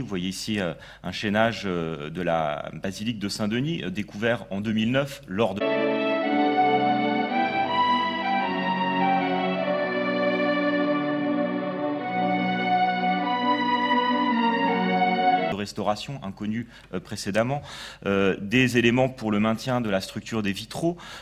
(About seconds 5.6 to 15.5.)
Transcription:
Already playing: C#2 C#3 A3 E4 A4 E5
5.73 D5
5.89 E5
6.23 C2 C3 A3 D4 A4 D5 F#5
6.58 A3 D4 A4 D5
7.29 G1 G2 B3 E4 E5 G5
7.64 B3 E4 E5 B5
8.23 G5
8.39 F#1 F#2 F#3 C#4 F#4 E5 A#5
8.79 F#3 C#4 F#4 E5
9.01 G5
9.20 F#5
9.39 E5
9.59 B1 B2 F#3 D4 F#4 D5
9.99 F#3 D4 F#4 D5
10.80 B1 D3
11.20 B2 F#3 D4 F#4 D5
11.61 D3
12.00 B1 F#3 B3 B4 F#5
12.19 D4 D5
12.39 B3 B4
12.61 D4 D5
12.83 B3 B4
13.02 D4 D5
13.22 B1 B3 B4 B5
13.41 D4 D5
13.60 B3 B4
13.77 D4 D5
13.94 B3 B4
14.12 D4 D5
14.31 B1 A#3 A#4 A#5
14.49 C#4 C#5
14.67 F#3 A#3 A#4 F#5
14.85 C#4 C#5
15.02 A#3 A#4
15.19 C#4 C#5
15.37 B1 E3 A#3 A#4 E5

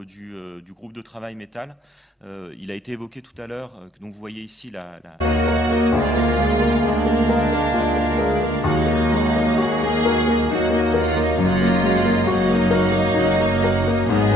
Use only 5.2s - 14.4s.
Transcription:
Already playing: D#2 F#3 G#3 A#3 F#4 A#4 D#5
5.25 A#3 D#4 D#5
5.47 F#3 F#4 A#4 F#5
5.71 A#3 D#4 D#5
5.92 D2 G#3 A#3 G#4 D5 F5
5.96 D2 G#3 F4
6.15 A#3 A#4 F5
6.37 G#3 G#4 D5
6.59 A#3 A#4 F5
6.83 D2 G#3 A#3 D4 G#4 D5
6.87 D2 G#3 F5
7.06 A#3 A#4 F5
7.28 G#3 G#4 A#4 D5
7.51 A#3 A#4 F5
7.74 D2 G#3 F4 G#4 D5
7.96 A#3 A#4 F5
8.18 G#3 G#4 A#4 D5
8.41 A#3 A#4 F5
8.64 D#2 F#3 A#3 D#4 F#4 D#5 F#5
8.68 F#3
8.86 A#3 D#4 D#5
9.11 F#3 G#3 F#4 F#5
9.34 A#3 D#4 D#5
9.58 D#2 F#3 F#4 G#4 F#5
9.62 D#2 F#3
9.83 A#3 D#4 D#5
10.05 F#3 F#4 A#4 F#5
10.27 A#3 D#4 D#5
10.51 D#2 F#3 A#3 D#4 F#4 D#5 F#5
10.70 A#3 D#4 D#5
10.94 F#3 F4 F#4 A#4
10.99 F#5
11.16 A#3 D#4
11.20 D#4 D#5
11.38 F#2 F#4
11.42 F#1 F#3 A#3 F4 D#5 F#5
11.61 A#3 D#4
11.68 D#5
11.83 F#3 G#3 F#4
11.89 F#5
12.06 A#3 D#4
12.11 D#5
12.27 F#1 F#2 F#3 D#4 F#4 D#5
12.32 A#3 F#5
12.50 A#3 D#4 D#5
12.71 F#3 F#4 A#4
12.75 F#5
12.92 A#3 D#4
12.97 D#5
13.14 F#1 F#2 F#3 D#4 F#4
13.19 F#5
13.38 A#3 D#4 D#5
13.61 F#3 F#4 A#4
13.65 F#5
13.86 A#3 D#4 D#5
14.08 G#1 G#2 F#3 G#3 B3 G#4 D#5
14.13 D#5
14.31 B3

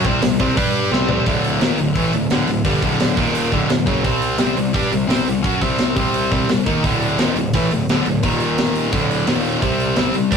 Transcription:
0.05 C2 C3 G3 C4, kick
0.21 C2 C3 G3, snare, open hi-hat
0.40 C2 C3 G3 C4, kick
0.57 G2 G3 D4 G4, kick, open hi-hat
0.91 C2 C3 G3 C4, snare
1.09 C2 C3 G3 C4, floor tom
1.26 D1 D2 A2 D3, kick, open hi-hat
1.44 open hi-hat
1.60 D#1 D#2 A#2 D#3, snare, open hi-hat
1.78 D1 D2 A2, open hi-hat
1.95 A1 A2 E3 A3, kick, open hi-hat
2.13 D1 D2 A2, open hi-hat
2.30 D1 D2 A2 D3, snare, open hi-hat
2.47 D1 D2 A2, open hi-hat
2.64 G1 G2 D3 G3, kick, open hi-hat
2.82 D1 D2 A2 D3, kick, open hi-hat
3.00 snare, open hi-hat
3.17 D#1 D#2 A#2 D#3, kick, open hi-hat
3.35 open hi-hat
3.52 D1 D2 A2 D3, kick, open hi-hat
3.69 D1 D2 A2, snare, open hi-hat
3.86 F#1 F#2 C#3 F#3, kick, open hi-hat
4.03 C2 C3 G3 C4, kick, open hi-hat
4.22 open hi-hat
4.38 C2 C3 G3 C4, snare, open hi-hat
4.57 C2 C3 G3, open hi-hat
4.73 G2 G3 D4 G4, kick, open hi-hat
4.91 C2 C3 G3, open hi-hat
5.07 C2 C3 G3 C4, snare, open hi-hat
5.26 C2 C3 G3, open hi-hat
5.42 F#2 F#3 C#4 F#4, kick, open hi-hat
5.60 C2 C3 G3 C4, kick, open hi-hat
5.78 snare, open hi-hat
5.95 C2 C3 G3 C4, kick, open hi-hat
6.14 open hi-hat
6.31 C2 C3 G3 C4, kick, open hi-hat
6.49 C2 C3 G3, snare, open hi-hat
6.66 D#2 D#3 A#3 D#4, kick, open hi-hat
6.84 D1 D2 A2 D3, kick, open hi-hat
7.02 open hi-hat
7.18 D#1 D#2 A#2 D#3, snare, open hi-hat
7.36 D1 D2 A2, open hi-hat
7.53 A1 A2 E3 A3, kick, open hi-hat
7.71 D1 D2 A2, open hi-hat
7.88 D1 D2 A2 D3, snare, open hi-hat
8.06 D1 D2 A2, open hi-hat
8.23 D#1 D#2 A#2 D#3, kick, open hi-hat
8.40 open hi-hat
8.58 snare, open hi-hat
8.75 open hi-hat
8.91 D1 D2 A2 D3, kick, open hi-hat
9.11 open hi-hat
9.26 D#1 D#2 A#2 D#3, snare, open hi-hat
9.45 open hi-hat
9.62 C2 C3 G3 C4, kick, open hi-hat
9.80 open hi-hat
9.96 C2 C3 G3 C4, snare, open hi-hat
10.13 C2 C3 G3, open hi-hat
10.31 G2 G3 D4 G4, kick, open hi-hat

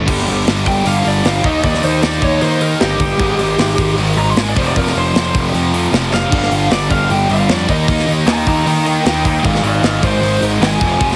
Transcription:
0.05 G1 G2 D3 G3, kick, crash
0.19 snare
0.26 G1 G2 D3 G3, open hi-hat
0.44 G1 G2 D3 G3, snare, open hi-hat
0.63 G1 G2 D3 G3, kick, open hi-hat
0.68 G2 G5
0.83 G1 G2 D3 G3 F5, open hi-hat
1.03 G1 G2 D3 G3, open hi-hat
1.08 D5
1.24 G1 G2 D3 G3 F5, snare, open hi-hat
1.43 D#2 D#3 A#3 D#4 D#5, kick, open hi-hat
1.63 D#2 D#3 A#3 D#4 D5, kick, open hi-hat
1.74 snare
1.82 D#2 D#3 A#3 D#4 C5, open hi-hat
2.01 D#2 D#3 A#3 D#4 D5, snare, open hi-hat
2.21 D#2 D#3 A#3 D#4 C#5, kick, open hi-hat
2.41 D#3 A#3 D#4 C5, open hi-hat
2.60 D#3 A#3 D#4 A#4, open hi-hat
2.80 G1 D#3 A#3 D#4 G4, snare, open hi-hat
3.00 D#3 A#3 D#4, kick, open hi-hat
3.19 G#1 G#2 D#3 G#3, kick, open hi-hat
3.39 G#1 G#2 D#3 G#3, open hi-hat
3.58 G#1 G#2 D#3 G#3, snare, open hi-hat
3.78 G#1 G#2 D#3 G#3, kick, open hi-hat
3.97 G#1 G#2 D#3 G#3, open hi-hat
4.16 G#1 G#2 D#3 G#3 A#5, open hi-hat
4.30 C6
4.36 G#1 G#2 D#3 G#3 G#5, snare, open hi-hat
4.49 D5
4.56 F1 F2 C3 F3 C5, kick, open hi-hat
4.68 D5
4.76 F1 F2 C3 F3 A#4, kick, open hi-hat
4.87 snare
4.94 F1 F2 C3 F3 C5, open hi-hat
5.14 F1 F2 C3 F3, snare, open hi-hat
5.34 F1 F2 C3 F3, kick, open hi-hat
5.52 F2 C3 F3, open hi-hat
5.72 F2 C3 F3, open hi-hat
5.76 F2
5.92 F1 F2 C3 F3, snare, open hi-hat
6.11 F2 C3 F3 F5, snare
6.31 G1 G2 D3 G3, kick, crash
6.43 snare
6.51 G1 G2 D3 G3, open hi-hat
6.70 G1 G2 D3 G3 D5, snare, open hi-hat
6.90 G1 G2 D3 G3 F5, kick, open hi-hat
7.10 G1 G2 D3 G3 G5, open hi-hat
7.29 G1 G2 D3 G3 F5, open hi-hat
7.48 F2 G2 D3 G3 D5, snare, open hi-hat
7.68 D#2 D#3 A#3 D#4 D#5, kick, open hi-hat
7.87 D#2 D#3 A#3 D#4, kick, open hi-hat
7.99 snare
8.05 D#2 D#3 A#3 D#4, open hi-hat
8.26 D#2 D#3 A#3 D#4 G5 A#5, snare, open hi-hat
8.46 D#2 D#3 A#3 D#4 G5 A#5, kick, open hi-hat
8.65 D#3 A#3 D#4 G5 A#5, open hi-hat
8.85 D#3 A#3 D#4 D#5 G5, open hi-hat
9.04 D#2 D#3 A#3 D#4 D#5 G5, snare, open hi-hat
9.25 D#3 A#3 D#4 D#5 G5, kick, open hi-hat
9.43 G#1 G#2 D#3 G#3 D5 F5, kick, open hi-hat
9.55 snare
9.63 G#1 G#2 D#3 G#3 D5 F5, open hi-hat
9.82 G#1 G#2 D#3 G#3 D5 F5, snare, open hi-hat
10.02 G#1 G#2 D#3 G#3 C5, kick, open hi-hat
10.21 G#1 G#2 D#3 G#3, open hi-hat
10.41 G#1 G#2 D#3 G#3, open hi-hat
10.60 G#1 G#2 D#3 G#3 G#5, snare, open hi-hat
10.80 F1 F2 C3 F3, kick, open hi-hat
11.00 F1 F2 C3 F3, kick, open hi-hat
11.12 snare

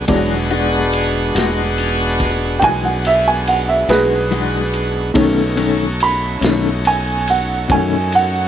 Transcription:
Already playing: D5
0.08 E1 E3 F#3 G#3 B3 D4 F#4, kick, ride
0.50 G#3 D4 F#4, ride
0.93 ride
1.35 E1 G#3 D4 F#4, snare, ride
1.78 ride
2.20 kick, snare, ride
2.59 B1 E3 G#3 D4 F#4 G5, kick, ride
2.64 G#5
2.85 F#5
3.05 E5, ride
3.28 G#5
3.47 F#5, ride
3.69 E5
3.88 B1 G#3 D4 F#4 G#4 B4, snare, ride
4.31 E3 G#3 D4 F#4, ride
4.74 ride
5.14 B1 B2 D#3 A3 C#4, kick, ride
5.18 C#4 D#4 F#4
5.57 D#3 A3 C#4, ride
6.00 B5, ride
6.41 B1 D#3 A3 C#4, snare, ride
6.85 G#5, ride
7.28 F#5, ride
7.68 F#2 B2 D#3 A3 C#4 G#5, kick, ride
8.12 F#5, ride

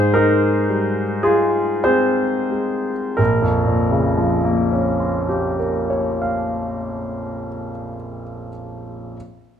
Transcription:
Already playing: G#2 G#4 C5
0.14 G#3 D#4 A#4
0.69 G3
1.23 G#3 F4 G#4
1.84 C4 G#4 C5
2.51 G#3
3.17 A#1 A#4
3.42 F2
3.66 A#2
3.91 C#3
4.17 F3
4.44 A#3
4.72 C#4
5.00 F4
5.29 G4
5.59 A#4
5.90 C#5
6.22 F5

